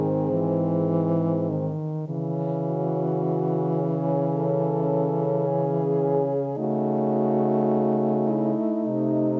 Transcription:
Already playing: G#2 D#3 C4 G#4
0.32 E3
1.50 D#3
2.08 C#3 E3 C#4
2.67 F#4
3.81 G#4
4.36 A4
5.46 G#4
6.57 C#3 A3 D#4 F#4
8.29 E4
8.85 C3 D#4

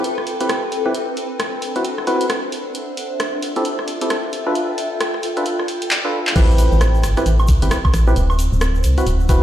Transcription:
Already playing: C4 A4 B4 G5
0.04 closed hi-hat
0.18 cross-stick
0.27 open hi-hat
0.41 C4 E4 G4 B4, closed hi-hat
0.49 cross-stick, closed hi-hat
0.72 open hi-hat
0.86 C4 E4 G4 B4
0.94 D4, closed hi-hat
1.17 open hi-hat
1.40 C5, cross-stick, closed hi-hat
1.62 E5, open hi-hat
1.76 C4 E4 F#4 B4, closed hi-hat
1.85 closed hi-hat
1.98 cross-stick
2.07 C4 E4 F#4 B4, open hi-hat
2.21 closed hi-hat
2.30 cross-stick, closed hi-hat
2.52 F4, open hi-hat
2.75 closed hi-hat
2.97 A4, open hi-hat
3.18 G5, cross-stick, closed hi-hat
3.42 open hi-hat
3.56 C4 E4 G4 A4, closed hi-hat
3.65 closed hi-hat
3.79 cross-stick
3.88 open hi-hat
4.01 C4 E4 G4 A4, closed hi-hat
4.10 cross-stick, closed hi-hat
4.33 open hi-hat
4.47 D4 F4 A4 B4
4.55 B4, closed hi-hat
4.78 open hi-hat
5.01 cross-stick, closed hi-hat
5.14 cross-stick
5.23 open hi-hat
5.37 D4 F4 A4 B4, closed hi-hat
5.46 closed hi-hat
5.59 cross-stick
5.68 open hi-hat
5.82 closed hi-hat
5.91 clap
6.05 D4 F4 A4 B4
6.27 clap
6.36 A1 C4 E4 G4 B4, kick, closed hi-hat, crash, shaker
6.50 shaker
6.58 open hi-hat, shaker
6.72 A1, shaker
6.81 cross-stick, closed hi-hat, shaker
6.95 shaker
7.03 G1, cross-stick, open hi-hat, shaker
7.17 C4 E4 G4 B4, cross-stick, closed hi-hat, shaker
7.26 A1, closed hi-hat, shaker
7.39 high woodblock, shaker
7.48 kick, open hi-hat, shaker
7.62 G1 C4 E4 G4 B4, closed hi-hat, shaker
7.71 cross-stick, closed hi-hat, shaker
7.85 kick, high woodblock, shaker
7.94 A1, cross-stick, open hi-hat, shaker
8.07 C4 E4 G4 B4, shaker
8.16 D1 E4, closed hi-hat, shaker
8.29 C5, high woodblock, shaker
8.39 open hi-hat, shaker
8.53 D1, shaker
8.61 cross-stick, closed hi-hat, shaker
8.75 shaker
8.84 C2, open hi-hat, shaker
8.98 C4 E4 F#4 B4, closed hi-hat, shaker
9.06 D1, closed hi-hat, shaker
9.20 shaker
9.29 C4 E4 F#4 B4, kick, open hi-hat, shaker

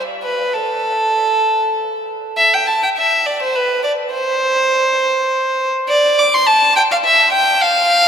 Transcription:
0.23 B4
0.53 A4
2.37 E5
2.54 G5
2.67 A5
2.83 G5
2.97 E5
3.26 D5
3.43 C5
3.56 B4
3.84 D5
4.12 C5
5.89 D5
6.19 D6
6.34 C6
6.47 A5
6.76 G5
6.91 F5
7.05 E5
7.33 G5
7.61 F5

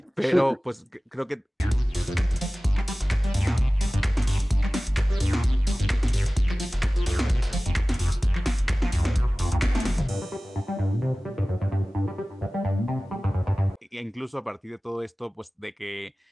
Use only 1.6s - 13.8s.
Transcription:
Already playing: C2
1.61 A2, closed hi-hat
1.71 B2, kick, closed hi-hat, tambourine
1.84 F1
1.95 F2, open hi-hat, tambourine
2.07 F2, closed hi-hat
2.18 F3, kick, snare, clap, closed hi-hat, tambourine
2.31 F1 E2, snare, closed hi-hat
2.36 closed hi-hat
2.41 F3, open hi-hat, tambourine
2.54 snare, closed hi-hat
2.64 G1 G2, kick, closed hi-hat, tambourine
2.77 G3, clap
2.88 G3, open hi-hat, tambourine
3.00 G1, snare, closed hi-hat
3.11 G2, kick, snare, clap, closed hi-hat, tambourine
3.24 G3, closed hi-hat
3.34 D2 G2, open hi-hat, tambourine
3.47 B2, snare, closed hi-hat
3.57 C3, kick, closed hi-hat, tambourine
3.70 G1
3.81 G3, open hi-hat, tambourine
3.94 G1 G2, closed hi-hat
4.04 F#2, kick, snare, clap, closed hi-hat, tambourine
4.17 G1 G2, snare, closed hi-hat
4.22 closed hi-hat
4.27 G2, open hi-hat
4.40 closed hi-hat
4.50 G1 G2, kick, closed hi-hat, tambourine
4.63 G3, clap
4.74 G3, snare, open hi-hat, tambourine
4.87 G1, closed hi-hat
4.97 G2, kick, snare, clap, closed hi-hat, tambourine
5.10 G3
5.20 D2 G2, open hi-hat, tambourine
5.33 B2, snare, closed hi-hat
5.44 C3, kick, closed hi-hat, tambourine
5.56 G1
5.67 G3, open hi-hat, tambourine
5.80 G1 G2, closed hi-hat
5.90 F#2, kick, snare, clap, closed hi-hat, tambourine
6.03 G1 G2, snare, closed hi-hat
6.08 closed hi-hat
6.13 G2, open hi-hat, tambourine
6.26 snare, closed hi-hat
6.36 F1 F2, kick, closed hi-hat, tambourine
6.49 F3, clap
6.60 F3, open hi-hat, tambourine
6.72 F1, snare, closed hi-hat
6.83 F2, kick, snare, clap, closed hi-hat, tambourine
6.96 F3, closed hi-hat
7.06 C2 F2, snare, open hi-hat, tambourine
7.19 A2, snare, closed hi-hat, tambourine
7.30 B2, kick, snare, closed hi-hat, tambourine
7.42 F1, snare, tambourine
7.53 F3, open hi-hat, tambourine
7.66 F1 F2, closed hi-hat
7.76 E2, kick, clap, closed hi-hat, tambourine
7.89 F1 F2, snare, closed hi-hat, tambourine
7.94 closed hi-hat
7.99 F2, open hi-hat
8.12 closed hi-hat, tambourine
8.22 F1 F2, kick, closed hi-hat, tambourine
8.35 F3, clap
8.46 F3, kick, snare, open hi-hat, tambourine
8.58 F1, closed hi-hat
8.69 F2, kick, snare, clap, closed hi-hat, tambourine
8.82 F3, snare
8.92 C2 F2, open hi-hat, tambourine
9.05 A2, snare, closed hi-hat
9.16 B2, kick, closed hi-hat, tambourine
9.28 F1
9.39 F2, open hi-hat, tambourine
9.52 C2 F2, closed hi-hat
9.62 F1, kick, snare, clap, closed hi-hat, tambourine
9.75 F1 A3, snare, closed hi-hat
9.80 closed hi-hat
9.85 F2, snare, open hi-hat, high tom, tambourine
9.98 F2, snare, closed hi-hat, mid tom
10.09 G2, crash
10.21 G3
10.32 G3
10.45 snare
10.55 G2
10.68 G3, closed hi-hat
10.79 G2
10.91 B2
11.02 C3
11.25 G3
11.38 G2
11.48 F#2, tambourine
11.61 G2
11.71 G2, open hi-hat
11.95 G2, tambourine
12.08 G3
12.18 G3, tambourine
12.41 G2, tambourine
12.54 G3
12.65 G2
12.77 B2
12.88 C3, tambourine
13.11 G3, tambourine
13.24 G2
13.34 F#2, tambourine
13.47 G2, snare
13.57 G2
13.70 snare

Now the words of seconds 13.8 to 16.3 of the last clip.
incluso a partir de todo esto, pues de que